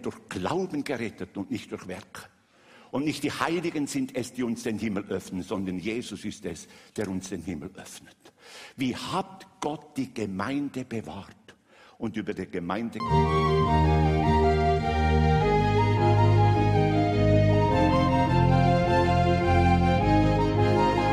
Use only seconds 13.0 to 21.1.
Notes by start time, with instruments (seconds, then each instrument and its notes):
Already playing: harp A#2 F3 A#3 F4 G#4
13.07 double bass section D#2, harp D#3, viola section A#3 G4, cello section G4, violin section F5 A#5, flute A#5
13.27 viola section A#3 G4, harp D#4, violin section F5 C#6, flute C#6
13.46 viola section A#3 G4, harp F4, violin section F5 C6, flute C6
13.65 double bass section D#2, viola section A#3 G4, cello section D#4, harp A#4, violin section F5 A#5, flute A#5
13.85 viola section A#3 G4, harp G4, violin section F5 G#5, flute G#5
14.03 viola section A#3 G4, harp F4, violin section F5 G5, flute G5
14.23 double bass section D#2, harp D#3, viola section A#3 G4, cello section G4, violin section F5 A#5, flute A#5
14.42 viola section A#3 G4, harp D#4, violin section F5, flute F5
14.64 viola section A#3 G4, harp F4, violin section F5
14.81 double bass section D#2, viola section A#3 G4, cello section A#4, harp A#4, violin section F5 G5, flute G5
15.02 viola section A#3 G4, harp G4, violin section F5
15.21 viola section A#3 G4, harp F4, violin section F5 G5, flute G5
15.40 double bass section G#1, harp G#2, viola section B3 G#4, cello section G#4, violin section D#5 G#5, flute G#5
15.60 harp D#3, viola section B3 G#4, violin section D#5
15.78 viola section B3 G#4, harp D#4, violin section D#5 A#5, flute A#5
15.98 double bass section G#1, viola section B3 G#4, cello section F4, harp B4, violin section D#5 G#5, flute G#5
16.17 viola section B3 G#4, harp G#4, violin section D#5 A#5, flute A#5
16.36 viola section B3 G#4, harp D#4, violin section D#5 G#5, flute G#5
16.56 double bass section G#1, harp G#2, viola section B3 G#4, cello section D#4, violin section D#5
16.74 harp D#3, viola section B3 G#4, violin section D#5 G5, flute G5
16.93 viola section B3 G#4, harp D#4, violin section D#5 F5, flute F5
17.13 double bass section G#1, viola section B3 G#4, harp B4, violin section D#5, flute D#5
17.32 viola section B3 G#4, harp G#4, violin section D#5
17.51 viola section B3 G#4, harp D#4, violin section D#5 A#5, flute A#5
17.71 double bass section F1, harp F2, viola section C4 C5, violin section F5 A5, flute A5
17.90 harp C3, viola section C4 C5, violin section F5 C6, flute C6
18.09 viola section C4 C5, harp F4, violin section F5 A#5, flute A#5
18.29 double bass section F1, viola section C4 C5, cello section F4, harp C5, violin section F5 A5, flute A5
18.47 viola section C4 C5, harp F4, violin section F5 G5, flute G5
18.67 viola section C4 C5, harp C4, violin section F5, flute F5
18.86 double bass section F1, harp F2, viola section C4 C5, violin section F5 A5, flute A5
19.05 harp C3, viola section C4 C5, violin section F5, flute F5
19.25 viola section C4 C5, harp F4, violin section F5
19.43 double bass section F1, viola section C4 C5, harp C5, violin section F5 G5, flute G5
19.63 viola section C4 C5, harp F4, violin section F5
19.82 viola section C4 C5, harp C4, violin section F5 G5, flute G5
20.01 double bass section G#1, harp G#2, viola section C4 G#4, cello section D#4, violin section D#5 G#5, flute G#5
20.21 harp D#3, viola section C4 G#4, violin section D#5
20.38 viola section C4 G#4, harp D#4, violin section D#5 A#5, flute A#5
20.58 double bass section G#1, viola section C4 G#4, cello section F4, harp C5, violin section D#5 G#5, flute G#5
20.77 viola section C4 G#4, harp D#4, violin section D#5 A#5, flute A#5
20.96 viola section C4 G#4, harp C4, violin section D#5 G#5, flute G#5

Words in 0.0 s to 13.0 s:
durch Glauben gerettet und nicht durch Werke. Und nicht die Heiligen sind es, die uns den Himmel öffnen, sondern Jesus ist es, der uns den Himmel öffnet. Wie hat Gott die Gemeinde bewahrt und über die Gemeinde